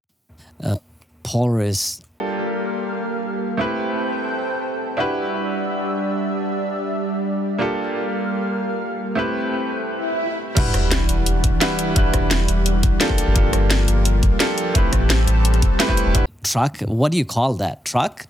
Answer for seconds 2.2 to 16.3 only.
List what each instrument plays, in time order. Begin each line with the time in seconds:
Already playing: analog synth pad G3 A#3 F5, grand piano A#3 D4 F4 G4 A4
3.57 grand piano A3 C4 E4 G4 B4, analog synth pad C4 A4 G5
4.97 analog synth pad G3 D4 E5, grand piano D4 E4 F#4 G4 B4
7.58 grand piano A#3 D4 F4 G4 A4, analog synth pad A#3 F5
9.15 grand piano A3 C4 E4 G4 B4, analog synth pad C4 A4 G5
9.87 swell
10.55 sub bass E1, analog synth pad E3 G3 D4, grand piano G3 D4 E4 F#4 B4, kick, closed hi-hat, crash, sub drop
10.74 sub bass E1, cross-stick, closed hi-hat
10.92 snare, closed hi-hat
11.09 sub bass E1, closed hi-hat
11.26 closed hi-hat
11.44 sub bass E1, kick, closed hi-hat
11.60 grand piano G3 D4 E4 F#4 B4, snare, closed hi-hat
11.79 closed hi-hat
11.95 grand piano G3 D4 E4 F#4 B4, kick, closed hi-hat
12.14 sub bass E1, kick, cross-stick, closed hi-hat
12.31 snare, closed hi-hat
12.48 sub bass E1, closed hi-hat
12.66 closed hi-hat
12.83 kick, closed hi-hat
13.00 grand piano A#3 D4 F4 G4 A4, snare, closed hi-hat
13.09 kick, cross-stick
13.18 analog synth pad F3 A#3, closed hi-hat
13.27 sub bass G1
13.34 sub bass G1, grand piano A#3 D4 F4 G4 A4, kick, closed hi-hat
13.53 sub bass G1, cross-stick, closed hi-hat
13.71 snare, closed hi-hat
13.88 sub bass G1, closed hi-hat
14.05 closed hi-hat
14.23 sub bass G1, kick, closed hi-hat
14.39 grand piano A#3 D4 F4 G4 A4, snare, closed hi-hat
14.58 closed hi-hat
14.74 analog synth pad G3 C4 A4, grand piano A3 C4 E4 G4 B4, kick, closed hi-hat
14.93 sub bass A1, kick, cross-stick, closed hi-hat
15.10 snare, closed hi-hat
15.27 sub bass A1, closed hi-hat
15.45 closed hi-hat
15.54 closed hi-hat
15.62 kick, closed hi-hat
15.79 grand piano A3 C4 E4 G4 B4, snare, closed hi-hat
15.88 grand piano A3 C4 E4 G4 B4, kick, cross-stick
15.97 closed hi-hat
16.06 sub bass E1
16.13 sub bass E1, analog synth pad E3 G3 D4, grand piano G3 D4 E4 F#4 B4, kick, closed hi-hat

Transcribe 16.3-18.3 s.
truck. What do you call that? Truck?